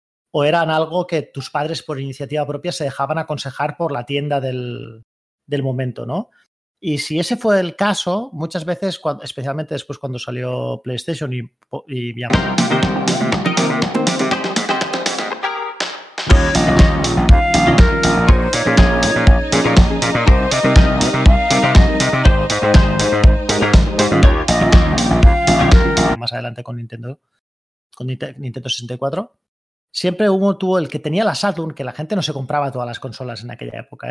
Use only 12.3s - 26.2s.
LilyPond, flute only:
\new Staff \with { instrumentName = "Flute" } { \time 4/4 \key ees \mixolydian \tempo 4 = 121 r1 | r1 | des''8 ees''4 r8 f''4 bes'4 | c''8 des''2. r8 |
c''8 ees''4 r8 f''4 ees''4 | c''8 c''2. r8 | des''8 ees''4 r8 f''4 bes'4 | }